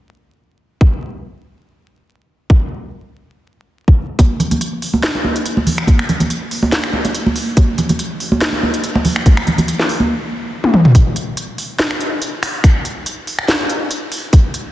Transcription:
0.81 kick loud
2.50 kick loud
3.88 kick medium
4.19 kick loud
4.19 closed hi-hat medium
4.19 high conga medium
4.40 closed hi-hat medium
4.40 muted conga soft
4.40 low conga medium
4.51 closed hi-hat medium
4.51 high conga medium
4.51 low conga medium
4.61 closed hi-hat medium
4.82 open hi-hat medium
4.94 high conga medium
5.03 snare loud
5.03 closed hi-hat medium
5.15 muted conga medium
5.24 high conga medium
5.36 closed hi-hat medium
5.46 closed hi-hat medium
5.57 high conga medium
5.67 open hi-hat medium
5.67 low conga medium
5.78 finger snap medium
5.87 kick loud
5.87 closed hi-hat medium
5.87 high conga loud
5.99 finger snap soft
6.09 closed hi-hat medium
6.09 low conga medium
6.20 closed hi-hat medium
6.20 high conga medium
6.20 low conga medium
6.30 closed hi-hat medium
6.51 open hi-hat medium
6.63 high conga loud
6.72 snare loud
6.72 closed hi-hat medium
6.84 finger snap soft
6.93 high conga medium
7.05 closed hi-hat medium
7.05 muted conga medium
7.15 closed hi-hat medium
7.26 high conga medium
7.36 open hi-hat medium
7.57 kick loud
7.57 closed hi-hat medium
7.57 high conga loud
7.78 closed hi-hat medium
7.78 muted conga soft
7.78 low conga medium
7.89 closed hi-hat medium
7.89 high conga medium
7.89 low conga medium
7.99 closed hi-hat medium
8.20 open hi-hat medium
8.32 high conga medium
8.41 snare loud
8.41 closed hi-hat medium
8.52 muted conga medium
8.63 high conga medium
8.74 closed hi-hat medium
8.84 closed hi-hat medium
8.95 high conga loud
9.05 open hi-hat medium
9.05 low conga medium
9.16 finger snap medium
9.26 kick loud
9.26 closed hi-hat medium
9.26 high conga medium
9.37 finger snap medium
9.47 closed hi-hat medium
9.47 muted conga soft
9.47 low conga medium
9.58 closed hi-hat medium
9.58 high conga medium
9.58 low conga medium
9.68 closed hi-hat medium
9.79 snare soft
9.89 open hi-hat medium
10.00 high conga medium
10.64 high tom medium
10.74 mid tom medium
10.85 mid tom medium
10.95 kick loud
10.95 closed hi-hat medium
11.16 closed hi-hat medium
11.37 closed hi-hat medium
11.58 open hi-hat medium
11.79 snare loud
11.79 closed hi-hat medium
11.91 finger snap soft
12.01 closed hi-hat medium
12.22 closed hi-hat medium
12.43 finger snap medium
12.43 open hi-hat loud
12.64 finger snap medium
12.64 kick loud
12.64 closed hi-hat medium
12.85 closed hi-hat medium
13.06 closed hi-hat medium
13.27 open hi-hat medium
13.39 finger snap medium
13.48 snare loud
13.48 closed hi-hat medium
13.70 closed hi-hat medium
13.91 closed hi-hat medium
14.12 open hi-hat loud
14.33 kick loud
14.33 closed hi-hat medium
14.54 closed hi-hat medium

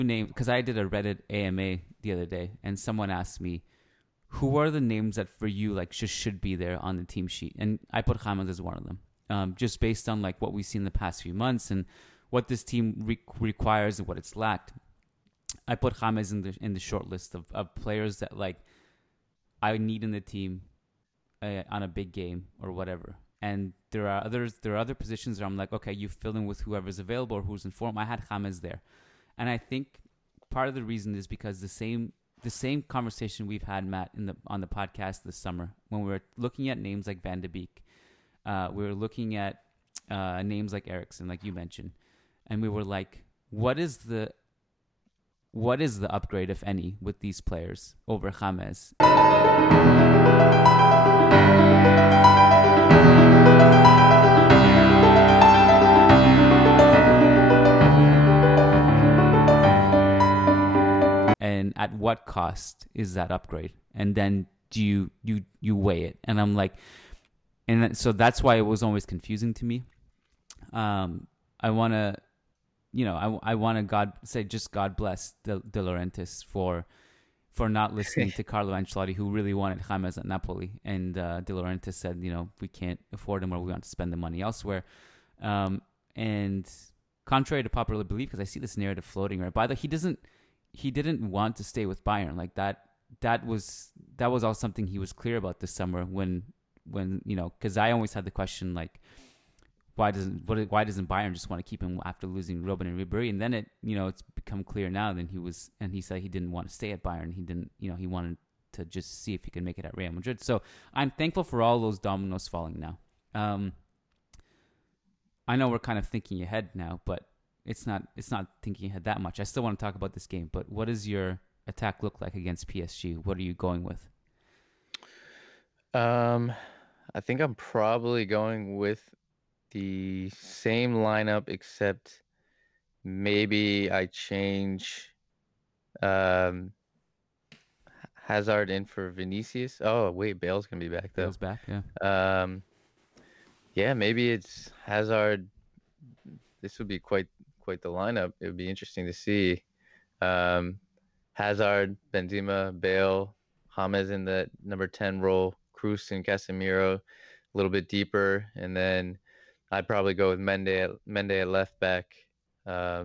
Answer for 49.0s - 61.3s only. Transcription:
49.00 49.67 F#1 medium
49.00 49.67 F#2 medium
49.00 49.74 F#3 medium
49.00 49.58 D#4 medium
49.00 49.44 A4 medium
49.00 49.73 B4 medium
49.00 49.30 D#5 medium
49.00 49.12 A5 medium
49.00 49.25 B5 loud
49.17 49.39 A5 medium
49.30 49.52 D#5 medium
49.44 49.66 A4 medium
49.58 49.72 D#4 medium
49.70 51.28 E1 medium
49.70 51.29 E2 medium
49.85 50.07 B2 medium
49.98 50.20 E4 medium
50.13 50.34 G4 medium
50.26 50.47 B4 medium
50.39 50.61 E5 medium
50.52 50.74 G5 medium
50.65 50.87 B5 loud
50.79 51.01 G5 medium
50.91 51.13 E5 medium
51.06 51.27 G4 medium
51.20 51.33 E4 medium
51.31 52.86 G1 loud
51.31 52.87 G2 loud
51.45 51.67 G3 medium
51.58 51.80 E4 medium
51.72 51.93 G4 medium
51.85 52.06 B4 medium
51.97 52.19 E5 medium
52.12 52.33 G5 medium
52.24 52.46 B5 loud
52.37 52.59 G5 medium
52.51 52.72 E5 medium
52.64 52.85 G4 medium
52.77 52.91 E4 medium
52.89 54.45 E1 loud
52.89 54.46 E2 loud
53.04 53.26 B2 medium
53.18 53.39 E4 medium
53.32 53.53 G4 medium
53.46 53.66 B4 medium
53.59 53.80 E5 medium
53.72 53.93 G5 loud
53.85 54.06 B5 loud
53.98 54.19 G5 loud
54.11 54.32 E5 medium
54.24 54.45 G4 medium
54.37 54.50 E4 medium
54.50 56.05 C2 loud
54.63 54.84 G2 medium
54.76 54.97 E4 medium
54.89 55.10 G4 medium
55.03 55.24 A4 medium
55.16 55.37 E5 medium
55.28 55.50 G5 loud
55.42 55.63 A5 loud
55.54 55.76 G5 medium
55.68 55.90 E5 medium
55.82 56.03 G4 medium
55.96 56.09 E4 medium
56.09 56.91 C2 loud
56.23 56.45 C3 medium
56.37 56.59 D4 medium
56.51 56.73 F#4 medium
56.65 56.88 A4 medium
56.79 56.93 D5 loud
56.93 57.79 B1 loud
57.06 57.30 B2 medium
57.21 57.44 D4 medium
57.36 57.60 G4 medium
57.50 57.75 B4 medium
57.65 57.81 D5 medium
57.81 58.70 D2 medium
57.97 58.21 D3 medium
58.12 58.37 D4 medium
58.27 58.51 G4 medium
58.43 58.67 B4 medium
58.57 58.73 D5 medium
58.72 59.60 D2 medium
58.88 59.12 A2 medium
59.03 59.27 D4 medium
59.18 59.42 F#4 medium
59.33 59.57 A4 medium
59.48 59.62 D5 medium
59.63 61.25 G2 medium
59.63 60.08 G5 medium
59.92 60.14 D4 medium
59.92 60.37 D5 medium
60.20 60.64 B5 medium
60.47 60.69 D4 medium
60.47 60.91 D5 medium
60.75 60.96 D4 medium
60.75 61.18 G4 medium
61.02 61.23 D4 medium
61.02 61.28 D5 medium
61.28 61.34 A2 medium
61.28 61.34 F#5 medium

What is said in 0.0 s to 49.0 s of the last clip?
names because I did a Reddit AMA the other day, and someone asked me, "Who are the names that for you like just should be there on the team sheet?" And I put James as one of them, um, just based on like what we've seen the past few months and what this team re- requires and what it's lacked. I put James in the in the short list of, of players that like I need in the team uh, on a big game or whatever. And there are others. There are other positions where I'm like, okay, you fill in with whoever's available or who's in form. I had James there, and I think part of the reason is because the same the same conversation we've had, Matt, in the on the podcast this summer when we were looking at names like Van de Beek, uh, we were looking at uh, names like Eriksen, like you mentioned, and we were like, what is the what is the upgrade, if any, with these players over James,